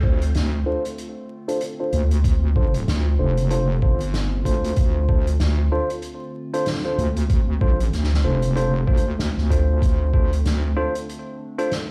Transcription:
Already playing: wobble bass D2, ambient pad D3 A3 C4 F4
0.03 tine electric piano D4 F4 A4 C5, kick
0.22 closed hi-hat
0.35 wobble bass D2, snare, closed hi-hat
0.66 tine electric piano D4 F4 A4 C5
0.85 closed hi-hat
0.98 closed hi-hat
1.48 tine electric piano D4 F4 A4 C5, closed hi-hat
1.61 closed hi-hat
1.80 tine electric piano D4 F4 A4 C5
1.92 wobble bass D2, closed hi-hat
2.11 closed hi-hat
2.24 kick, closed hi-hat
2.56 tine electric piano D4 F4 A4 C5, kick
2.74 closed hi-hat
2.87 wobble bass D2, snare, closed hi-hat
3.19 wobble bass F1, tine electric piano D4 F4 A4 C5
3.37 closed hi-hat
3.50 tine electric piano D4 F4 A4 C5, closed hi-hat
3.82 wobble bass G1, tine electric piano D4 F4 A4 C5, kick
4.00 closed hi-hat
4.14 snare, closed hi-hat
4.45 wobble bass D2, tine electric piano D4 F4 A4 C5, kick, closed hi-hat
4.64 closed hi-hat
4.76 wobble bass D2, kick, closed hi-hat
5.09 tine electric piano D4 F4 A4 C5, kick
5.27 closed hi-hat
5.40 wobble bass D2, snare, closed hi-hat
5.72 tine electric piano D4 F4 A4 C5
5.90 closed hi-hat
6.02 closed hi-hat
6.54 tine electric piano D4 F4 A4 C5, closed hi-hat
6.66 snare, closed hi-hat
6.69 snare
6.72 snare
6.75 snare
6.77 snare
6.80 snare
6.83 tine electric piano D4 F4 A4 C5, snare
6.98 wobble bass D2, closed hi-hat
7.16 closed hi-hat
7.29 kick, closed hi-hat
7.61 tine electric piano D4 F4 A4 C5, kick
7.80 closed hi-hat
7.93 wobble bass D2, snare, closed hi-hat
8.04 snare
8.14 snare
8.24 wobble bass F1, tine electric piano D4 F4 A4 C5
8.42 closed hi-hat
8.56 tine electric piano D4 F4 A4 C5, closed hi-hat
8.87 wobble bass D2, tine electric piano D4 F4 A4 C5, kick
8.97 closed hi-hat
9.19 snare, closed hi-hat
9.37 wobble bass D2, snare
9.50 tine electric piano D4 F4 A4 C5, kick, closed hi-hat
9.82 wobble bass D2, ambient pad D4, kick, closed hi-hat
10.14 tine electric piano D4 F4 A4 C5, kick
10.33 closed hi-hat
10.45 wobble bass D2, snare, closed hi-hat
10.76 tine electric piano D4 F4 A4 C5
10.95 closed hi-hat
11.09 closed hi-hat
11.59 tine electric piano D4 F4 A4 C5, closed hi-hat
11.71 snare, closed hi-hat

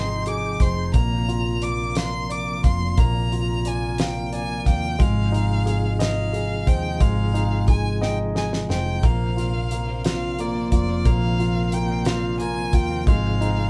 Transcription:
Already playing: fretless electric bass G#1, tonewheel organ C3 F3 G#3 D#4 G5, grand piano G#3 D#4 G#4 C5 D#5, violin C6
0.26 grand piano G#4, violin D6, closed hi-hat
0.60 fretless electric bass F1, grand piano C5, violin C6, kick, closed hi-hat
0.94 fretless electric bass A#1, grand piano A#3, tonewheel organ A#3 D4 F4, violin A#5, kick, closed hi-hat
1.28 grand piano F4, closed hi-hat
1.62 grand piano D5, violin D6, closed hi-hat
1.95 grand piano F5, violin C6, snare, closed hi-hat
2.30 grand piano D5, violin D6, closed hi-hat
2.64 fretless electric bass F1, grand piano F5, violin C6, kick, closed hi-hat
2.97 fretless electric bass A#1, grand piano A#3, violin A#5, kick, closed hi-hat
3.32 grand piano F4, closed hi-hat
3.65 grand piano D5, violin G#5, closed hi-hat
3.94 violin G#5
3.98 grand piano F5, violin G5, snare, closed hi-hat
4.33 grand piano D5, violin G#5, closed hi-hat
4.66 fretless electric bass D#2, grand piano F5, violin G5, kick, closed hi-hat
4.99 fretless electric bass G#1, tonewheel organ C3 F3 G#3 D#4, grand piano G#3, violin F5, kick, closed hi-hat
5.32 grand piano D#4, closed hi-hat
5.66 grand piano G#4, closed hi-hat
5.99 grand piano D#5, violin F5, snare, closed hi-hat
6.33 grand piano G#4, closed hi-hat
6.67 fretless electric bass D#2, grand piano C5, violin G5, kick, closed hi-hat
7.00 fretless electric bass G#1, grand piano G#3, violin F5, kick, closed hi-hat
7.34 grand piano D#4, closed hi-hat
7.68 grand piano G#4, violin G#5, kick, closed hi-hat
8.01 grand piano D#5, violin G5, snare
8.35 grand piano G#4, violin G#5, snare
8.53 snare
8.69 fretless electric bass F1, grand piano C5, violin G5, snare
9.03 fretless electric bass A#1, clean electric guitar A#2 D3 F3 A#3 C4 F4, tonewheel organ F3 A#3 D4, grand piano A#3, violin F5, kick, closed hi-hat
9.37 clean electric guitar F3 A#3 C4 F4, grand piano F4, closed hi-hat
9.54 clean electric guitar F3 A#3 C4 F4
9.71 grand piano A#3, closed hi-hat
9.88 clean electric guitar F3 A#3 C4 F4
10.04 clean electric guitar A#2 D3 F3 A#3 C4 F4, grand piano F4, violin F5, snare, closed hi-hat
10.38 clean electric guitar F3 A#3 C4 F4, grand piano A#3, violin D5, closed hi-hat
10.54 clean electric guitar F3 A#3 C4 F4
10.72 fretless electric bass F1, grand piano F4, violin D5, kick, closed hi-hat
10.88 clean electric guitar F3 A#3 C4 F4
11.05 fretless electric bass A#1, clean electric guitar A#2 D3 F3 A#3 C4 F4, grand piano A#3, violin F5, kick, closed hi-hat
11.39 clean electric guitar F3 A#3 C4 F4, grand piano F4, closed hi-hat
11.55 clean electric guitar F3 A#3 C4 F4
11.72 grand piano A#3, violin G5, closed hi-hat
11.89 clean electric guitar F3 A#3 C4 F4
12.05 clean electric guitar A#2 D3 F3 A#3 C4 F4, grand piano F4, violin F5, snare, closed hi-hat
12.39 clean electric guitar F3 A#3 C4 F4, grand piano A#3, violin G#5, closed hi-hat
12.56 clean electric guitar F3 A#3 C4 F4
12.73 fretless electric bass D#2, grand piano F4, violin G5, kick, closed hi-hat
12.90 clean electric guitar F3 A#3 C4 F4
13.07 fretless electric bass G#1, clean electric guitar G#2 D#3 F3 G#3 C4 F4, tonewheel organ C3 G#3 D#4 F4, grand piano G#3, violin F5, kick, closed hi-hat
13.40 clean electric guitar F3 G#3 C4 F4, grand piano D#4, closed hi-hat
13.56 clean electric guitar F3 G#3 C4 F4

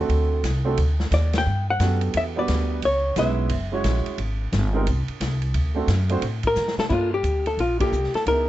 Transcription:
Already playing: upright piano A3 C4 D4
0.00 upright piano F#4 A4
0.09 upright bass D2, ride
0.43 upright bass C2, snare, hi-hat pedal, ride
0.65 upright piano A3 C4 D4 F#4 A4
0.77 upright bass D2, ride
1.00 snare
1.11 upright bass D#2, hollow-body jazz guitar D5, snare, hi-hat pedal, ride
1.33 snare, ride
1.38 hollow-body jazz guitar G5
1.46 upright bass G2
1.70 hollow-body jazz guitar F#5
1.79 upright bass F#2, upright piano B3 D4 F#4 G4 A4, snare, hi-hat pedal, ride
2.01 ride
2.14 upright bass E2, hollow-body jazz guitar E5, ride
2.36 upright piano G3 B3 D4 F#4 B4, hollow-body jazz guitar D5
2.48 upright bass D2, snare, hi-hat pedal, ride
2.82 upright bass C#2, hollow-body jazz guitar C#5, ride
3.16 upright bass B1, upright piano G#3 B3 C#4 E4 B4, hollow-body jazz guitar E5, snare, hi-hat pedal, ride
3.49 upright bass F#1, ride
3.72 upright piano G#3 C#4 E4 F#4 C#5
3.77 hollow-body jazz guitar D#5
3.84 upright bass A#1, snare, hi-hat pedal, ride
4.06 ride
4.18 upright bass G#1, ride
4.52 upright bass G1, snare, hi-hat pedal, ride
4.73 upright piano G#3 C4 D#4 G4 A#4
4.87 upright bass C2, ride
5.08 muted upright bass stroke, ride
5.20 upright bass C2, snare, hi-hat pedal, ride
5.42 ride
5.54 upright bass D2, ride
5.75 upright piano A3 C4 D4 F#4 A4
5.88 upright bass F#2, snare, hi-hat pedal, ride
6.09 upright piano A3 C4 D4 F#4 C5, ride
6.22 upright bass A2, ride
6.43 kick, ride
6.47 hollow-body jazz guitar A#4
6.55 upright bass D3, snare, hi-hat pedal
6.68 snare
6.78 hollow-body jazz guitar A4, muted upright bass stroke, snare
6.90 upright bass G2, upright piano A#3 D4 F4 A4, hollow-body jazz guitar E4 F4, kick, crash
7.14 hollow-body jazz guitar G4
7.23 upright bass D2, hi-hat pedal, ride
7.46 hollow-body jazz guitar A4, ride
7.57 upright bass A#1, hollow-body jazz guitar F4, ride
7.79 upright piano A#3 D4 F4 A4, hollow-body jazz guitar G4, kick, ride
7.92 upright bass C2, hi-hat pedal
8.04 snare
8.14 hollow-body jazz guitar A4, muted upright bass stroke, snare, ride
8.26 upright bass C#2, upright piano B3 D#4 E4 G#4, hollow-body jazz guitar A#4, ride

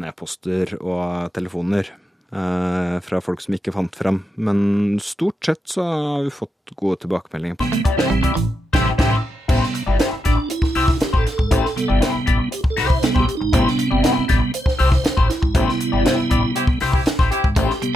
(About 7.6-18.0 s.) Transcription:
Already playing: tonewheel organ C3 E3 G3 B3
7.60 snare, closed hi-hat
7.72 clean electric guitar A3, muted clean electric guitar stroke, closed hi-hat
7.85 upright bass G1, clean electric guitar E4 G4 D5, kick, closed hi-hat
7.97 tonewheel organ C3 E3 G3 C4, clean electric guitar E4 G4 C5, muted upright bass stroke, snare
8.10 upright bass A1, clean electric guitar G3, muted clean electric guitar stroke, closed hi-hat
8.23 clean electric guitar E4 G4 D5, muted clean electric guitar stroke, kick, closed hi-hat
8.35 upright bass A1, clean electric guitar E3, muted clean electric guitar stroke, closed hi-hat
8.73 upright bass A1, tonewheel organ C3 E3 G3, horn section C4 E4 G4, clean electric guitar E4 G4 C5, kick, snare, crash
8.98 upright bass A1, tonewheel organ C3 E3 G3, horn section C4 E4 G4, clean electric guitar E4 G4 C5, kick, snare, crash
9.48 upright bass A1, tonewheel organ C3 G3 B3, clean electric guitar E4 G4 C5, kick, crash
9.63 snare
9.74 muted clean electric guitar stroke, closed hi-hat
9.87 upright bass G1, clean electric guitar E4 G4 D5
9.99 clean electric guitar E4 G4 C5, snare, closed hi-hat
10.12 muted clean electric guitar stroke, muted upright bass stroke
10.24 upright bass A1, tonewheel organ D4, clean electric guitar E4 G4 D5, kick, snare, closed hi-hat
10.37 muted clean electric guitar stroke
10.50 tonewheel organ E4, muted clean electric guitar stroke, closed hi-hat
10.62 muted clean electric guitar stroke, kick, snare
10.75 upright bass C2, clean electric guitar E4 G4 C5, open hi-hat
10.88 muted clean electric guitar stroke, kick, snare
11.01 tonewheel organ G4, muted clean electric guitar stroke, muted upright bass stroke, snare, closed hi-hat
11.13 upright bass A1, clean electric guitar E4 G4 C5, kick
11.18 tonewheel organ A4
11.26 muted clean electric guitar stroke, snare, closed hi-hat
11.38 upright bass G#1, muted clean electric guitar stroke, kick
11.51 upright bass A1, clean electric guitar E4 G4 C5, kick, closed hi-hat
11.65 snare
11.76 tonewheel organ C3 G3 B3, muted clean electric guitar stroke, closed hi-hat
11.88 upright bass G1, clean electric guitar E4 G4 D5
12.01 clean electric guitar E4 G4 C5, snare, closed hi-hat
12.13 muted clean electric guitar stroke, muted upright bass stroke
12.26 upright bass A1, clean electric guitar E4 G4 D5, kick, closed hi-hat
12.39 muted clean electric guitar stroke
12.51 tonewheel organ G4, muted clean electric guitar stroke, closed hi-hat
12.64 muted clean electric guitar stroke, kick
12.70 tonewheel organ A4
12.77 upright bass C2, clean electric guitar E4 G4 C5, snare, open hi-hat
12.87 tonewheel organ C5, muted clean electric guitar stroke, kick
13.02 tonewheel organ C3 G3 B3 A4, muted clean electric guitar stroke, muted upright bass stroke, snare, closed hi-hat
13.15 upright bass A1, clean electric guitar E4 G4 C5, kick
13.20 tonewheel organ G4
13.29 closed hi-hat
13.37 tonewheel organ D#4, muted clean electric guitar stroke
13.41 upright bass G#1
13.53 upright bass A1, tonewheel organ C3 G3 B3 E4, clean electric guitar E4 G4 C5, kick, closed hi-hat
13.67 tonewheel organ D4, snare
13.78 muted clean electric guitar stroke, closed hi-hat
13.88 upright bass G1, tonewheel organ C4, clean electric guitar G4 D5
13.92 clean electric guitar E4
14.03 clean electric guitar E4 G4 C5, snare, closed hi-hat
14.16 muted clean electric guitar stroke, muted upright bass stroke
14.28 upright bass A1, tonewheel organ C3 G3 B3, clean electric guitar E4 G4 D5, kick, snare, closed hi-hat
14.41 muted clean electric guitar stroke
14.54 tonewheel organ C5, closed hi-hat
14.66 muted clean electric guitar stroke, kick, snare
14.79 upright bass C2, clean electric guitar E4 G4 C5, open hi-hat
14.92 muted clean electric guitar stroke, kick, snare
15.04 muted clean electric guitar stroke, muted upright bass stroke, snare, closed hi-hat
15.17 upright bass A1, clean electric guitar E4 G4 C5, kick
15.29 tonewheel organ E4, muted clean electric guitar stroke, snare, closed hi-hat
15.42 upright bass G#1, muted clean electric guitar stroke, kick
15.54 upright bass A1, tonewheel organ C3 G3 B3, clean electric guitar E4 G4 C5, kick, closed hi-hat
15.69 snare
15.80 muted clean electric guitar stroke, closed hi-hat
15.92 upright bass G1, clean electric guitar E4 G4 D5
16.05 clean electric guitar E4 G4 C5, snare, closed hi-hat
16.17 muted clean electric guitar stroke, muted upright bass stroke
16.30 upright bass A1, clean electric guitar E4 G4 D5, kick, closed hi-hat
16.43 muted clean electric guitar stroke
16.55 tonewheel organ C3 G3 B3, horn section C4 E4 G4, muted clean electric guitar stroke, closed hi-hat
16.67 muted clean electric guitar stroke, kick
16.80 upright bass C2, clean electric guitar E4 G4 C5, snare, open hi-hat
16.93 horn section C4 E4 G4, muted clean electric guitar stroke, kick
17.06 muted clean electric guitar stroke, muted upright bass stroke, snare, closed hi-hat
17.19 upright bass A1, clean electric guitar E4 G4 C5, kick, snare
17.31 horn section C4 E4 G4, muted clean electric guitar stroke, closed hi-hat
17.44 upright bass G#1, muted clean electric guitar stroke, kick
17.56 upright bass A1, clean electric guitar A3 E4 G4 C5, tonewheel organ G4, kick, closed hi-hat, tambourine
17.70 snare
17.82 tonewheel organ C3 G3 B3, muted clean electric guitar stroke, closed hi-hat

